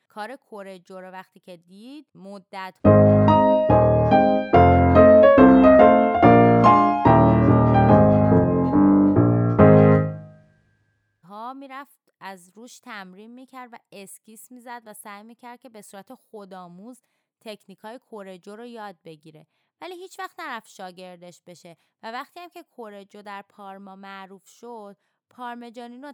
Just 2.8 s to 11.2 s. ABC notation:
X:1
M:4/4
L:1/16
Q:"Swing" 1/4=142
K:Ab
V:1 name="Grand piano"
[Ace]4 [eb]4 [cea]4 g4 | [=Acf]4 [Ace]2 d2 [FAc]2 e2 [Acf]3 f | [B=df]4 [fac']4 [_fgb]6 g2 | [cea]12 z4 |
[A,,E,CEAc]2 z12 z2 |]
V:2 name="Grand piano" clef=bass
[A,,,A,,]4 [A,CE]4 [E,,,E,,]4 [A,CE]4 | [F,,,F,,]4 [=A,CE]4 [C,,C,]4 [A,CE]4 | [B,,,B,,]4 [A,=DF]4 [E,,,E,,G,_D_F]4 [E,,,E,,G,DE]4 | [A,,,A,,]4 [F,,,F,,]4 [G,,,G,,]4 [B,,,B,,]4 |
z16 |]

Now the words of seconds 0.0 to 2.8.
کار کورجو رو وقتی که دید مدت